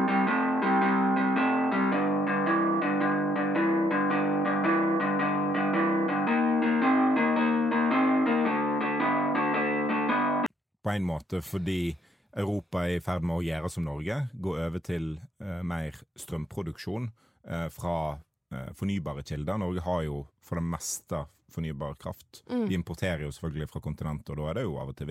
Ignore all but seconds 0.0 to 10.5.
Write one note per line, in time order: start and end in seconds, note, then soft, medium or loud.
0.08 0.25 C3 medium
0.08 0.26 G3 medium
0.27 0.59 C3 medium
0.27 0.59 A3 medium
0.62 0.80 C3 medium
0.62 0.80 G3 medium
0.81 1.13 C3 medium
0.81 1.14 G3 medium
1.16 1.34 C3 medium
1.16 1.35 G3 medium
1.36 1.68 C3 medium
1.36 1.68 A3 medium
1.72 1.89 C3 medium
1.72 1.90 G3 medium
1.92 2.23 G2 medium
1.92 2.24 D3 loud
2.27 2.44 G2 medium
2.27 2.45 D3 medium
2.46 2.78 G2 medium
2.46 2.78 E3 medium
2.82 2.99 G2 medium
2.82 2.99 D3 medium
3.00 3.32 G2 medium
3.00 3.33 D3 medium
3.36 3.53 G2 medium
3.36 3.54 D3 medium
3.55 3.87 G2 medium
3.55 3.87 E3 medium
3.91 4.08 G2 medium
3.91 4.08 D3 medium
4.10 4.42 G2 medium
4.10 4.42 D3 medium
4.45 4.62 G2 medium
4.45 4.63 D3 medium
4.64 4.96 G2 medium
4.64 4.96 E3 medium
5.00 5.17 G2 medium
5.00 5.17 D3 medium
5.19 5.51 G2 medium
5.19 5.51 D3 medium
5.54 5.72 G2 medium
5.54 5.72 D3 medium
5.73 6.05 G2 medium
5.73 6.05 E3 medium
6.08 6.26 G2 medium
6.08 6.26 D3 medium
6.27 6.59 D#3 medium
6.27 6.59 A#3 medium
6.62 6.80 D#3 medium
6.62 6.80 A#3 medium
6.82 7.13 D#3 medium
6.82 7.14 C4 medium
7.16 7.34 D#3 medium
7.16 7.34 A#3 medium
7.36 7.68 D#3 medium
7.36 7.68 A#3 medium
7.71 7.89 D#3 medium
7.71 7.89 A#3 medium
7.91 8.22 D#3 medium
7.91 8.23 C4 medium
8.26 8.43 D#3 medium
8.26 8.44 A#3 medium
8.45 8.77 D3 medium
8.45 8.77 A3 medium
8.81 8.98 D3 medium
8.81 8.98 A3 medium
9.00 9.31 D3 medium
9.00 9.32 B3 medium
9.35 9.52 D3 medium
9.35 9.53 A3 medium
9.54 9.86 D3 medium
9.54 9.86 A3 medium
9.89 10.07 D3 medium
9.89 10.07 A3 medium
10.09 10.40 D3 medium
10.09 10.40 B3 medium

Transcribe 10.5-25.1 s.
på en måte, fordi Europa er i ferd med å gjøre som Norge, gå over til eh, mer strømproduksjon eh, fra eh, fornybare kilder. Norge har jo for det meste fornybar kraft. Vi importerer jo selvfølgelig fra kontinentet, og da er det jo av og til